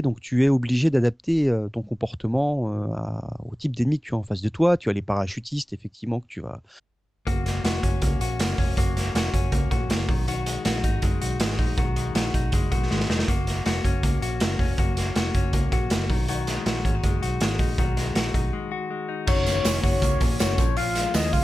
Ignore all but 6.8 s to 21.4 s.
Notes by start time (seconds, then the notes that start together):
7.27 F#1 A#3 F#4, kick, closed hi-hat
7.46 A#3, snare, closed hi-hat
7.64 F1 F#4, snare, closed hi-hat
7.83 F#1 C#4, kick, closed hi-hat
8.02 C#2 A#3, kick, closed hi-hat
8.20 A#1 F#4, closed hi-hat
8.39 F#1 A#3, snare, closed hi-hat
8.58 F1 C#4, kick, open hi-hat
8.77 F#1 A#3 F#4, kick, closed hi-hat
8.96 A#3, snare, closed hi-hat
9.15 F1 F#4, snare, closed hi-hat
9.34 F#1 C#4, kick, closed hi-hat
9.52 C#2 A#3, kick, closed hi-hat
9.71 A#1 F#4, kick, closed hi-hat
9.89 F#1 A#3, snare, closed hi-hat
10.08 B1 D#3, kick, open hi-hat
10.28 D#3 F#4, closed hi-hat
10.46 G#3, closed hi-hat
10.65 A#1 F#4, snare, closed hi-hat
10.84 G#1 D#4, kick, closed hi-hat
11.02 F#1 G#3, kick, closed hi-hat
11.21 B1 F#4, closed hi-hat
11.40 G#1 G#3, snare, closed hi-hat
11.58 A#1 D#4, kick, open hi-hat
11.77 B1 D#3 F#4, kick, closed hi-hat
11.96 G#3, closed hi-hat
12.15 A#1 F#4, snare, closed hi-hat
12.34 B1 D#4, kick, closed hi-hat
12.52 F#1 G#3, kick, closed hi-hat
12.72 B1 F#4, kick, closed hi-hat
12.91 G#1 G#3, snare
13.00 snare
13.10 F1 D#4, snare
13.19 snare
13.28 F#1 A#3 F#4, kick, closed hi-hat
13.47 A#3, snare, closed hi-hat
13.66 F1 F#4, snare, closed hi-hat
13.85 F#1 C#4, kick, closed hi-hat
14.03 C#2 A#3, kick, closed hi-hat
14.22 A#1 F#4, closed hi-hat
14.40 F#1 A#3, snare, closed hi-hat
14.59 F1 C#4, kick, open hi-hat
14.78 F#1 A#3 F#4, kick, closed hi-hat
14.97 A#3, snare, closed hi-hat
15.16 F1 F#4, snare, closed hi-hat
15.35 F#1 C#4, kick, closed hi-hat
15.53 C#2 A#3, kick, closed hi-hat
15.72 A#1 F#4, kick, closed hi-hat
15.90 F#1 A#3, snare, closed hi-hat
16.09 B1 D#3, kick, open hi-hat
16.28 D#3 F#4, closed hi-hat
16.47 G#3, snare, closed hi-hat
16.66 A#1 F#4, snare, closed hi-hat
16.85 G#1 C#4, kick, closed hi-hat
16.95 D#4
17.03 F#1 G#3, kick, closed hi-hat
17.22 B1 F#4, closed hi-hat
17.41 G#1 G#3, snare, closed hi-hat
17.59 A#1 D#4, kick, open hi-hat
17.78 B1 D#3 F#4, kick, closed hi-hat
17.97 G#3, snare, closed hi-hat
18.15 A#1 F#4, snare, closed hi-hat
18.34 B1 D#4, kick, closed hi-hat
18.53 G#3
18.72 F#4
18.90 G#3
19.09 D#4
19.27 F#1 D#3 F#4 C#5, kick, crash, tambourine
19.46 A#3, snare, hi-hat pedal, open hi-hat, tambourine
19.65 F1 C#4, snare, hi-hat pedal, open hi-hat, tambourine
19.83 F#1 F#4 C#5, kick, hi-hat pedal, open hi-hat, tambourine
20.02 C#2 A#3, kick, hi-hat pedal, open hi-hat, tambourine
20.20 A#1 C#4, kick, hi-hat pedal, open hi-hat, tambourine
20.39 F#1 F#4 C#5, snare, hi-hat pedal, open hi-hat, tambourine
20.58 A#1 F3, kick, hi-hat pedal, open hi-hat, tambourine
20.77 F3 F4 F5, hi-hat pedal, open hi-hat
20.95 G#3, snare, hi-hat pedal, open hi-hat, tambourine
21.14 D#2 B3 D#5, snare, hi-hat pedal, open hi-hat, tambourine
21.24 C#4
21.33 C#2 F4 F5, kick, hi-hat pedal, open hi-hat, tambourine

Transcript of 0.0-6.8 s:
Donc, tu es obligé d'adapter ton comportement à- au type d'ennemi que tu as en face de toi. Tu as les parachutistes, effectivement, que tu, vas,